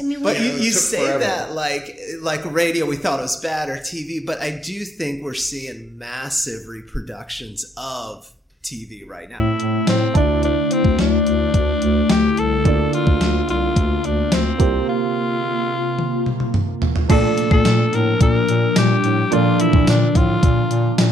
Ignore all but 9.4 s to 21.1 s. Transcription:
Already playing: A2 C3 A3 C4 E4 C5 E5
9.59 A2, closed hi-hat
9.87 A2 C4 C5, snare, closed hi-hat
10.14 D2 D3 A3 D4 E4 D5, kick, closed hi-hat
10.43 D4 D5, closed hi-hat
10.71 C4 C5, closed hi-hat
10.84 D2, kick
10.98 D2 D4 D5, snare, closed hi-hat
11.26 D2, closed hi-hat
11.54 D2, kick, closed hi-hat
11.82 D2, closed hi-hat
12.10 D2 G4 G5, snare, closed hi-hat
12.37 C2 A4 A5, closed hi-hat
12.64 D2 D3 A#3 D4 F4 D5, kick, closed hi-hat
12.93 F4 F5, closed hi-hat
13.07 D2, kick
13.21 D2, snare, closed hi-hat
13.49 C2 F4 F5, closed hi-hat
13.76 D2, kick, closed hi-hat
14.04 D2 D4 D5, closed hi-hat
14.32 D2 C4 C5, snare, closed hi-hat
14.58 C2 C3 A#3 F4 G4 C5, kick, closed hi-hat
14.88 F4 F5
15.99 high tom
16.26 mid tom
16.40 mid tom
16.54 mid tom
16.82 floor tom
16.96 floor tom
17.08 A#2 F3 A3 D4 F4 A4 D5 A5, kick, closed hi-hat, crash
17.38 closed hi-hat
17.51 A#2 A3 A4, kick
17.65 A#2, snare, closed hi-hat, tambourine
17.93 A2 A#3 A#4, closed hi-hat
18.20 A#2 A#3 A#4, kick, closed hi-hat
18.48 A#2, closed hi-hat
18.76 A#2 G3 G4, snare, closed hi-hat, tambourine
19.04 A2, closed hi-hat
19.31 A#2 F3 A#3 D4 F4 A4 D5, closed hi-hat
19.59 E3 E4, closed hi-hat
19.73 A#2, kick
19.87 A#2 D3 D4, snare, closed hi-hat, tambourine
20.15 A2 F3 F4, kick, closed hi-hat
20.43 A#2, kick, closed hi-hat
20.71 A#2, closed hi-hat
20.98 A#2, snare, closed hi-hat, tambourine

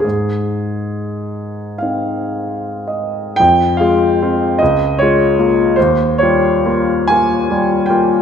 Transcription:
0.00 G#4
0.04 G#2
1.78 C4 D#4 F5
2.87 D#5
3.36 F2 G5
3.77 G#3 F4 F5
4.22 C4 F4
4.59 C#2 D#5
4.99 G#3 F4 C#5
5.39 A#3 F4
5.76 D#2 C5
6.18 G3 F4 C#5
6.66 A#3 F4
7.08 A#3 F4 G#5
7.50 G3 F4
7.86 A#3 G5
7.90 F4

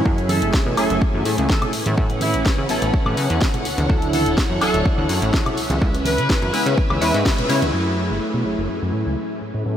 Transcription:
Already playing: E4
0.05 F#2 F#3 A3 C#4 E4 G#4 G#5, kick
0.18 closed hi-hat
0.29 A4, open hi-hat, tambourine, high conga
0.41 F#1, closed hi-hat, tambourine
0.53 kick, snare
0.66 B2, tambourine, high conga
0.77 F#1 F#3 A3 C#4 E4 G#4 A4, open hi-hat, tambourine, high woodblock
0.90 F#1, closed hi-hat
1.01 kick, tambourine
1.14 F#2, high conga
1.25 A2, open hi-hat, tambourine
1.38 C#2, closed hi-hat, tambourine
1.50 A4, kick, snare, tambourine, high conga
1.62 closed hi-hat, low conga, high woodblock
1.73 A2 C#4 B4 F#5, open hi-hat, tambourine
1.86 A2, closed hi-hat, tambourine, high conga
1.97 F#3 B3 C#4 E4 A4, kick, tambourine
2.10 closed hi-hat
2.21 E4, open hi-hat, tambourine, high conga
2.34 A1, closed hi-hat, tambourine
2.45 kick, snare, tambourine
2.57 C#3, tambourine, high conga
2.69 A1 F#3 B3 C#4 E4 A4, open hi-hat, tambourine
2.82 A1, closed hi-hat, tambourine
2.94 kick, tambourine
3.06 A2, high conga, high woodblock
3.17 C#3, open hi-hat, tambourine
3.30 E2, closed hi-hat, tambourine
3.41 kick, snare, open hi-hat, tambourine, high conga
3.54 closed hi-hat, low conga
3.65 D2 E4 C#5, open hi-hat, tambourine
3.78 D2, closed hi-hat, tambourine, high conga
3.89 D2 F#3 C#4 D4 E4 A4, kick, tambourine
4.02 closed hi-hat
4.13 A4, open hi-hat, tambourine, high conga
4.25 D1, closed hi-hat, tambourine
4.37 kick, snare, tambourine
4.50 F#2, tambourine, high conga
4.61 D1 F#3 C#4 D4 E4 A4, open hi-hat, tambourine, high woodblock
4.74 D1, closed hi-hat, tambourine
4.85 kick, tambourine
4.98 D2, high conga
5.09 F#2, open hi-hat, tambourine
5.21 A1, closed hi-hat, tambourine
5.34 kick, snare, tambourine, high conga
5.46 closed hi-hat, low conga, high woodblock
5.57 C#2 C#4 B4 E5, open hi-hat, tambourine
5.70 C#2, closed hi-hat, tambourine, high conga
5.81 G#3 B3 C#4 E4 B4, kick, tambourine
5.94 closed hi-hat, tambourine
6.05 B4, open hi-hat, tambourine, high conga
6.18 C#3, closed hi-hat, tambourine
6.30 kick, snare
6.42 F#2, closed hi-hat, tambourine, high conga
6.53 C#3 G#3 B3 C#4 E4 B4, open hi-hat, tambourine
6.66 C#3, closed hi-hat, tambourine
6.78 kick
6.90 C#2, high conga, high woodblock
7.01 E2 G#3 B3 C#4 E4 B4, open hi-hat, tambourine
7.14 G#2, snare, closed hi-hat, tambourine
7.25 kick, snare, open hi-hat, tambourine, high conga
7.38 closed hi-hat, tambourine, low conga
7.49 C#3 G#3 B3 C#4 E4 C#5, open hi-hat, tambourine
7.62 C#2, closed hi-hat, tambourine, high conga
7.72 F#2 F#3 A3 C#4 E4 G#4 G#5
8.10 F#1
8.34 B2
8.44 F#1 F#3 A3 C#4 E4 G#4
8.58 F#1
8.70 F#2
8.82 F#2
8.94 A2
9.07 C#2
9.41 A2 C#4 B4 F#5
9.54 A2
9.65 A2 F#3 B3 C#4 E4 A4

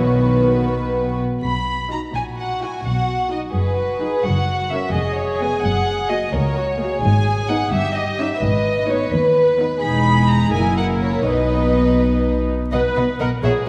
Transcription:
Already playing: F#4 B4
0.00 B1 B2 D#3 B3 B4
1.43 B1 B2 B5
1.91 D#4 F#4 A#5
2.14 A#1 A#2 F#4 G#5
2.38 F#5
2.62 E4 F#4 G#5
2.84 B1 B2 F#5
3.31 D#4 F#4 D#5
3.54 F#1 F#2 G#4 B4
3.77 F#4
4.01 D#4 F#4 G#4
4.25 F#1 F#2 F#4 F#5
4.71 C#4 A#4 E5
4.94 F1 F2 G#4 D#5
5.17 C#5
5.41 B3 G#4 G#5
5.63 F#1 F#2 F#5
6.10 A#3 F#4 D#5
6.33 C#2 A#4 C#5
6.57 F#4
6.80 A#3 F#4 G#4
7.03 G#1 G#2 G#5
7.50 B3 D#4 F#5
7.72 G1 G2 G4 E5
7.96 D#5
8.20 C#4 D#4 E5
8.34 E5
8.42 G#1 G#2 B4 D#5
8.89 B3 D#4 C#5
9.12 D#2 B4
9.59 B3 D#4
9.82 E1 E2 G#3 D#4 G#4 B5
10.29 A#5
10.53 F#1 F#2 A#3 E4 A#4 G#5
10.78 F#5
11.02 C#5
11.26 B1 B2 B3 D#4 B4 D#5
12.72 B1 B2 B4 D#5 F#5
12.96 B1 B2 B4 D#5 F#5
13.20 B1 B2 A#4 B4 D#5 F#5
13.43 A#1 A#2 G#4 C#5 E5 F#5

